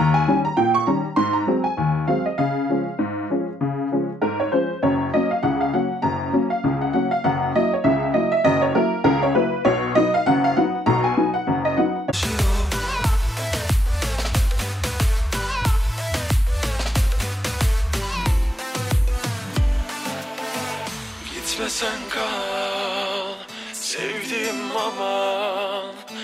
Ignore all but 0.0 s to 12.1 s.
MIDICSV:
0, 0, Header, 1, 2, 480
1, 0, Start_track
1, 0, Key_signature, -5, "major"
1, 0, Tempo, 606061
1, 925, Time_signature, 2, 2, 24, 8
1, 3818, Key_signature, 6, "major"
1, 9605, End_track
2, 0, Start_track
2, 0, Title_t, "Honky-tonk piano"
2, 0, Program_c, 0, 3
2, 0, Note_on_c, 0, 39, 77
2, 0, Note_on_c, 0, 82, 99
2, 106, Note_off_c, 0, 82, 0
2, 111, Note_on_c, 0, 80, 85
2, 176, Note_off_c, 0, 39, 0
2, 220, Note_on_c, 0, 51, 45
2, 224, Note_on_c, 0, 55, 48
2, 226, Note_on_c, 0, 61, 49
2, 299, Note_off_c, 0, 80, 0
2, 348, Note_off_c, 0, 51, 0
2, 351, Note_off_c, 0, 55, 0
2, 353, Note_off_c, 0, 61, 0
2, 354, Note_on_c, 0, 82, 81
2, 450, Note_on_c, 0, 79, 86
2, 452, Note_off_c, 0, 82, 0
2, 452, Note_on_c, 0, 46, 66
2, 584, Note_off_c, 0, 79, 0
2, 589, Note_on_c, 0, 85, 85
2, 653, Note_off_c, 0, 46, 0
2, 687, Note_on_c, 0, 82, 70
2, 689, Note_off_c, 0, 85, 0
2, 689, Note_on_c, 0, 51, 41
2, 693, Note_on_c, 0, 61, 44
2, 695, Note_on_c, 0, 55, 41
2, 820, Note_off_c, 0, 51, 0
2, 823, Note_off_c, 0, 61, 0
2, 824, Note_off_c, 0, 55, 0
2, 878, Note_off_c, 0, 82, 0
2, 921, Note_on_c, 0, 84, 88
2, 925, Note_on_c, 0, 44, 70
2, 1055, Note_on_c, 0, 82, 74
2, 1060, Note_off_c, 0, 84, 0
2, 1129, Note_off_c, 0, 44, 0
2, 1165, Note_on_c, 0, 54, 45
2, 1168, Note_on_c, 0, 56, 42
2, 1174, Note_on_c, 0, 60, 49
2, 1286, Note_off_c, 0, 82, 0
2, 1297, Note_off_c, 0, 54, 0
2, 1298, Note_on_c, 0, 80, 71
2, 1300, Note_off_c, 0, 56, 0
2, 1304, Note_off_c, 0, 60, 0
2, 1405, Note_on_c, 0, 39, 57
2, 1575, Note_off_c, 0, 80, 0
2, 1609, Note_off_c, 0, 39, 0
2, 1644, Note_on_c, 0, 77, 64
2, 1646, Note_on_c, 0, 54, 35
2, 1651, Note_on_c, 0, 56, 35
2, 1656, Note_on_c, 0, 60, 34
2, 1779, Note_off_c, 0, 54, 0
2, 1782, Note_off_c, 0, 56, 0
2, 1782, Note_off_c, 0, 77, 0
2, 1786, Note_off_c, 0, 60, 0
2, 1787, Note_on_c, 0, 75, 52
2, 1884, Note_on_c, 0, 77, 70
2, 1889, Note_off_c, 0, 75, 0
2, 1890, Note_on_c, 0, 49, 65
2, 2094, Note_off_c, 0, 49, 0
2, 2134, Note_on_c, 0, 53, 39
2, 2138, Note_on_c, 0, 56, 39
2, 2142, Note_on_c, 0, 61, 40
2, 2265, Note_off_c, 0, 53, 0
2, 2268, Note_off_c, 0, 56, 0
2, 2271, Note_off_c, 0, 61, 0
2, 2365, Note_on_c, 0, 44, 56
2, 2573, Note_off_c, 0, 44, 0
2, 2616, Note_on_c, 0, 53, 34
2, 2618, Note_on_c, 0, 56, 31
2, 2623, Note_on_c, 0, 61, 35
2, 2748, Note_off_c, 0, 53, 0
2, 2749, Note_off_c, 0, 56, 0
2, 2753, Note_off_c, 0, 61, 0
2, 2857, Note_on_c, 0, 49, 62
2, 3061, Note_off_c, 0, 49, 0
2, 3104, Note_on_c, 0, 53, 39
2, 3108, Note_on_c, 0, 56, 38
2, 3108, Note_on_c, 0, 61, 35
2, 3234, Note_off_c, 0, 53, 0
2, 3237, Note_off_c, 0, 56, 0
2, 3237, Note_off_c, 0, 61, 0
2, 3238, Note_off_c, 0, 77, 0
2, 3339, Note_on_c, 0, 70, 68
2, 3343, Note_on_c, 0, 44, 57
2, 3475, Note_off_c, 0, 70, 0
2, 3482, Note_on_c, 0, 73, 64
2, 3546, Note_off_c, 0, 44, 0
2, 3579, Note_on_c, 0, 72, 61
2, 3582, Note_off_c, 0, 73, 0
2, 3585, Note_on_c, 0, 53, 36
2, 3585, Note_on_c, 0, 56, 30
2, 3589, Note_on_c, 0, 61, 36
2, 3715, Note_off_c, 0, 53, 0
2, 3716, Note_off_c, 0, 56, 0
2, 3718, Note_off_c, 0, 61, 0
2, 3771, Note_off_c, 0, 72, 0
2, 3822, Note_on_c, 0, 42, 64
2, 3823, Note_on_c, 0, 30, 56
2, 3823, Note_on_c, 0, 73, 72
2, 4013, Note_off_c, 0, 73, 0
2, 4025, Note_off_c, 0, 42, 0
2, 4026, Note_off_c, 0, 30, 0
2, 4067, Note_on_c, 0, 75, 71
2, 4072, Note_on_c, 0, 54, 37
2, 4074, Note_on_c, 0, 58, 40
2, 4080, Note_on_c, 0, 61, 44
2, 4200, Note_off_c, 0, 54, 0
2, 4200, Note_off_c, 0, 75, 0
2, 4202, Note_off_c, 0, 58, 0
2, 4204, Note_on_c, 0, 77, 61
2, 4206, Note_off_c, 0, 61, 0
2, 4298, Note_on_c, 0, 78, 73
2, 4302, Note_on_c, 0, 49, 59
2, 4303, Note_off_c, 0, 77, 0
2, 4304, Note_on_c, 0, 37, 56
2, 4435, Note_off_c, 0, 78, 0
2, 4440, Note_on_c, 0, 77, 65
2, 4504, Note_off_c, 0, 49, 0
2, 4506, Note_off_c, 0, 37, 0
2, 4541, Note_off_c, 0, 77, 0
2, 4543, Note_on_c, 0, 78, 70
2, 4545, Note_on_c, 0, 54, 36
2, 4550, Note_on_c, 0, 58, 33
2, 4552, Note_on_c, 0, 61, 36
2, 4676, Note_off_c, 0, 54, 0
2, 4679, Note_off_c, 0, 58, 0
2, 4680, Note_off_c, 0, 61, 0
2, 4769, Note_off_c, 0, 78, 0
2, 4770, Note_on_c, 0, 82, 78
2, 4773, Note_on_c, 0, 42, 64
2, 4776, Note_on_c, 0, 30, 57
2, 4979, Note_off_c, 0, 42, 0
2, 4981, Note_off_c, 0, 30, 0
2, 5014, Note_on_c, 0, 54, 41
2, 5017, Note_on_c, 0, 58, 43
2, 5019, Note_on_c, 0, 61, 43
2, 5131, Note_off_c, 0, 82, 0
2, 5147, Note_off_c, 0, 54, 0
2, 5149, Note_off_c, 0, 58, 0
2, 5150, Note_on_c, 0, 77, 64
2, 5151, Note_off_c, 0, 61, 0
2, 5257, Note_on_c, 0, 49, 60
2, 5260, Note_on_c, 0, 37, 58
2, 5344, Note_off_c, 0, 77, 0
2, 5397, Note_on_c, 0, 78, 59
2, 5461, Note_off_c, 0, 49, 0
2, 5463, Note_off_c, 0, 37, 0
2, 5480, Note_off_c, 0, 78, 0
2, 5492, Note_on_c, 0, 78, 72
2, 5497, Note_on_c, 0, 54, 37
2, 5501, Note_on_c, 0, 58, 32
2, 5504, Note_on_c, 0, 61, 40
2, 5629, Note_off_c, 0, 54, 0
2, 5631, Note_off_c, 0, 78, 0
2, 5632, Note_off_c, 0, 58, 0
2, 5633, Note_on_c, 0, 77, 70
2, 5634, Note_off_c, 0, 61, 0
2, 5735, Note_on_c, 0, 78, 81
2, 5736, Note_on_c, 0, 42, 71
2, 5737, Note_off_c, 0, 77, 0
2, 5737, Note_on_c, 0, 30, 62
2, 5928, Note_off_c, 0, 78, 0
2, 5940, Note_off_c, 0, 42, 0
2, 5941, Note_off_c, 0, 30, 0
2, 5983, Note_on_c, 0, 75, 80
2, 5984, Note_on_c, 0, 54, 43
2, 5989, Note_on_c, 0, 58, 40
2, 5993, Note_on_c, 0, 64, 47
2, 6114, Note_off_c, 0, 54, 0
2, 6116, Note_off_c, 0, 75, 0
2, 6117, Note_off_c, 0, 58, 0
2, 6120, Note_off_c, 0, 64, 0
2, 6124, Note_on_c, 0, 73, 60
2, 6209, Note_on_c, 0, 76, 81
2, 6211, Note_on_c, 0, 49, 62
2, 6214, Note_on_c, 0, 37, 64
2, 6222, Note_off_c, 0, 73, 0
2, 6403, Note_off_c, 0, 76, 0
2, 6417, Note_off_c, 0, 49, 0
2, 6418, Note_off_c, 0, 37, 0
2, 6446, Note_on_c, 0, 75, 73
2, 6448, Note_on_c, 0, 54, 40
2, 6454, Note_on_c, 0, 58, 38
2, 6456, Note_on_c, 0, 64, 46
2, 6582, Note_off_c, 0, 54, 0
2, 6586, Note_off_c, 0, 58, 0
2, 6587, Note_off_c, 0, 64, 0
2, 6587, Note_off_c, 0, 75, 0
2, 6587, Note_on_c, 0, 76, 80
2, 6686, Note_on_c, 0, 42, 75
2, 6688, Note_on_c, 0, 75, 97
2, 6692, Note_off_c, 0, 76, 0
2, 6692, Note_on_c, 0, 30, 71
2, 6823, Note_on_c, 0, 73, 76
2, 6828, Note_off_c, 0, 75, 0
2, 6893, Note_off_c, 0, 42, 0
2, 6896, Note_off_c, 0, 30, 0
2, 6930, Note_off_c, 0, 73, 0
2, 6930, Note_on_c, 0, 70, 77
2, 6933, Note_on_c, 0, 54, 42
2, 6938, Note_on_c, 0, 58, 48
2, 6941, Note_on_c, 0, 64, 53
2, 7064, Note_off_c, 0, 54, 0
2, 7068, Note_off_c, 0, 58, 0
2, 7071, Note_off_c, 0, 64, 0
2, 7123, Note_off_c, 0, 70, 0
2, 7161, Note_on_c, 0, 70, 87
2, 7162, Note_on_c, 0, 37, 72
2, 7165, Note_on_c, 0, 49, 73
2, 7303, Note_off_c, 0, 70, 0
2, 7306, Note_on_c, 0, 73, 78
2, 7369, Note_off_c, 0, 37, 0
2, 7371, Note_off_c, 0, 49, 0
2, 7404, Note_on_c, 0, 71, 72
2, 7407, Note_on_c, 0, 54, 39
2, 7410, Note_off_c, 0, 73, 0
2, 7412, Note_on_c, 0, 58, 39
2, 7414, Note_on_c, 0, 64, 47
2, 7540, Note_off_c, 0, 54, 0
2, 7543, Note_off_c, 0, 58, 0
2, 7545, Note_off_c, 0, 64, 0
2, 7634, Note_off_c, 0, 71, 0
2, 7640, Note_on_c, 0, 73, 88
2, 7641, Note_on_c, 0, 35, 70
2, 7641, Note_on_c, 0, 47, 78
2, 7848, Note_off_c, 0, 35, 0
2, 7848, Note_off_c, 0, 47, 0
2, 7872, Note_off_c, 0, 73, 0
2, 7883, Note_on_c, 0, 75, 94
2, 7886, Note_on_c, 0, 54, 47
2, 7893, Note_on_c, 0, 59, 45
2, 7893, Note_on_c, 0, 63, 53
2, 8018, Note_off_c, 0, 54, 0
2, 8022, Note_off_c, 0, 75, 0
2, 8023, Note_off_c, 0, 59, 0
2, 8023, Note_off_c, 0, 63, 0
2, 8032, Note_on_c, 0, 77, 83
2, 8129, Note_on_c, 0, 78, 98
2, 8131, Note_off_c, 0, 77, 0
2, 8131, Note_on_c, 0, 30, 66
2, 8132, Note_on_c, 0, 42, 71
2, 8264, Note_off_c, 0, 78, 0
2, 8270, Note_on_c, 0, 77, 82
2, 8332, Note_off_c, 0, 30, 0
2, 8333, Note_off_c, 0, 42, 0
2, 8367, Note_on_c, 0, 78, 79
2, 8368, Note_on_c, 0, 54, 42
2, 8370, Note_off_c, 0, 77, 0
2, 8373, Note_on_c, 0, 59, 43
2, 8375, Note_on_c, 0, 63, 46
2, 8500, Note_off_c, 0, 54, 0
2, 8503, Note_off_c, 0, 59, 0
2, 8504, Note_off_c, 0, 63, 0
2, 8559, Note_off_c, 0, 78, 0
2, 8602, Note_on_c, 0, 82, 100
2, 8604, Note_on_c, 0, 35, 69
2, 8607, Note_on_c, 0, 47, 76
2, 8741, Note_off_c, 0, 82, 0
2, 8742, Note_on_c, 0, 80, 72
2, 8809, Note_off_c, 0, 35, 0
2, 8811, Note_off_c, 0, 47, 0
2, 8848, Note_on_c, 0, 54, 42
2, 8849, Note_on_c, 0, 59, 42
2, 8850, Note_on_c, 0, 63, 49
2, 8935, Note_off_c, 0, 80, 0
2, 8979, Note_on_c, 0, 78, 78
2, 8980, Note_off_c, 0, 54, 0
2, 8980, Note_off_c, 0, 59, 0
2, 8981, Note_off_c, 0, 63, 0
2, 9085, Note_on_c, 0, 42, 64
2, 9086, Note_on_c, 0, 30, 64
2, 9173, Note_off_c, 0, 78, 0
2, 9227, Note_on_c, 0, 75, 76
2, 9290, Note_off_c, 0, 30, 0
2, 9290, Note_off_c, 0, 42, 0
2, 9324, Note_on_c, 0, 78, 70
2, 9327, Note_on_c, 0, 54, 38
2, 9329, Note_off_c, 0, 75, 0
2, 9330, Note_on_c, 0, 59, 31
2, 9336, Note_on_c, 0, 63, 40
2, 9459, Note_off_c, 0, 54, 0
2, 9461, Note_off_c, 0, 59, 0
2, 9466, Note_off_c, 0, 63, 0
2, 9554, Note_off_c, 0, 78, 0
2, 9570, Note_on_c, 0, 73, 72
2, 9573, Note_on_c, 0, 49, 68
2, 9575, Note_on_c, 0, 37, 59
2, 9605, Note_off_c, 0, 37, 0
2, 9605, Note_off_c, 0, 49, 0
2, 9605, Note_off_c, 0, 73, 0
2, 9605, End_track
0, 0, End_of_file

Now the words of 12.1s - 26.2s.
Gitmesen kal. Sevdim aman